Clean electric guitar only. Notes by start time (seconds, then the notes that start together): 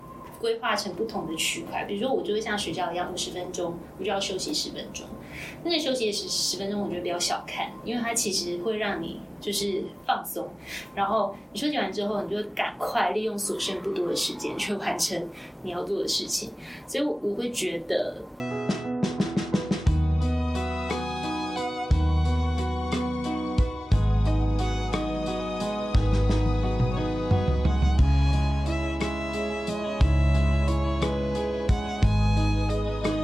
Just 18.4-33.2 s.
19.86 D#3 F#3 B3 F#4 B4
20.20 B3 F#4 B4
20.54 F#3 B3 F#4 B4
20.89 D#3 F#3 B3 F#4 B4
21.23 F#3 B3 F#4 B4
21.56 B3 F#4 B4
21.90 D#3 F#3 B3 F#4 B4
22.24 B3 F#4 B4
22.57 F#3 B3 F#4 B4
22.91 D#3 F#3 B3 F#4 B4
23.24 F#3 B3 F#4 B4
23.58 B3 F#4 B4
23.91 G#2 D#3 F#3 B3 D#4 G#4
24.25 F#3 B3 D#4 G#4
24.59 F#3 B3 D#4 G#4
24.92 G#2 D#3 F#3 B3 D#4 G#4
25.27 F#3 B3 D#4 G#4
25.60 F#3 B3 D#4 G#4
25.95 G#2 D#3 F#3 B3 D#4 G#4
26.28 F#3 B3 D#4 G#4
26.62 F#3 B3 D#4 G#4
26.96 G#2 D#3 F#3 B3 D#4 G#4
27.31 F#3 B3 D#4 G#4
27.64 F#3 B3 D#4 G#4
27.98 C#3 G#3 C#4 E4 G#4
28.32 G#3 C#4 E4 G#4
28.49 C#4 E4 G#4
28.83 C#4 E4 G#4
29.00 C#3 G#3 C#4 E4 G#4
29.34 G#3 C#4 E4 G#4
29.50 C#4 E4 G#4
29.84 C#4 E4 G#4
30.00 C#3 G#3 C#4 E4 G#4
30.34 G#3 C#4 E4 G#4
30.51 C#4 E4 G#4
30.84 C#4 E4 G#4
31.01 C#3 G#3 C#4 E4 G#4
31.35 G#3 C#4 E4 G#4
31.51 C#4 E4 G#4
31.85 C#4 E4 G#4
32.02 G#2 D#3 G#3 B3 D#4 G#4
32.36 G#3 B3 D#4 G#4
32.52 G#3 B3 D#4 G#4
32.86 G#3 B3 D#4 G#4
33.03 G#2 D#3 G#3 B3 D#4 G#4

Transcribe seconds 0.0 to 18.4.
规划成不同的区块。比如说，我就会像学校一样，五十分钟我就要休息十分钟。那个休息十十分钟，我觉得比较小看，因为它其实会让你就是放松。然后你休息完之后，你就赶快利用所剩不多的时间去完成你要做的事情。所以我会觉得。